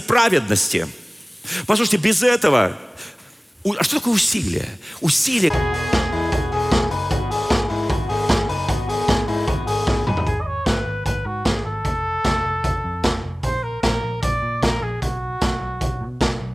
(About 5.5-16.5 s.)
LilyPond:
<<
  \new Staff \with { instrumentName = "Trumpet" } { \time 4/4 \key gis \minor \tempo 4 = 152 gis'2.~ gis'8 r8 | r1 | r1 | gis'16. dis''32 cis''8 b'4 b'8 fis'8 gis'8 a'8~ |
a'2.~ a'8 r8 | bis'8 ais'8 ais'4 d''4 ais'8 gis'8 | fis'2~ fis'8. r4 r16 | }
  \new Staff \with { instrumentName = "Clean electric guitar" } { \time 4/4 \key gis \minor <b fis'>8 <b gis'>4 <gis e'>8 <b fis'>8 <b gis'>4 <dis' b'>8 | <b fis'>8 <b gis'>4 <gis e'>8 <b fis'>8 <b gis'>4 <dis' b'>8 | <b fis'>8 <b gis'>4 <gis e'>8 <b fis'>8 <b gis'>4 <dis' b'>8 | r1 |
r1 | r1 | r1 | }
  \new Staff \with { instrumentName = "Picked electric bass" } { \clef bass \time 4/4 \key gis \minor e,,4 e,,8 e,8 e,,8 e,,8 e,,8 fis,,8 | gis,,4 gis,,8 gis,8 gis,,8 gis,,8 gis,,8 fis,,8 | gis,,4 gis,,8 gis,8 gis,,8 gis,,8 gis,,8 fis,,8 | gis,,4 gis,,8 gis,,8 gis,,8 gis,8 gis,,8 gis,,8 |
f,,4 f,,8 f,,8 f,,8 f,8 f,,8 f,,8 | ais,,4 ais,,8 ais,,8 ais,,8 ais,8 ais,,8 ais,,8 | b,,4 b,,8 b,,8 b,,8 b,8 b,,8 b,,8 | }
  \new DrumStaff \with { instrumentName = "Drums" } \drummode { \time 4/4 <hh bd>8 hho8 <hh bd sn>8 hho8 <hh bd>8 hho8 <hh bd sn>8 hho8 | <hh bd>8 hho8 <hh bd sn>8 hho8 <hh bd>8 hho8 <hh bd sn>8 hho8 | <hh bd>8 hho8 <hh bd sn>8 hho8 <hh bd>8 hho8 <bd sn>8 toml16 tomfh16 | <hh bd>4 <hh bd sn>4 <hh bd>4 <hh bd sn>4 |
<hh bd>4 <hh bd sn>4 <hh bd>4 <hh bd sn>4 | <hh bd>4 <hh bd sn>4 <hh bd>4 <hh bd sn>4 | <hh bd>4 <hh bd sn>4 <hh bd>4 <hh bd sn>4 | }
>>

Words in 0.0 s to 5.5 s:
и праведности. Послушайте, без этого а что такое усилие? Усилие,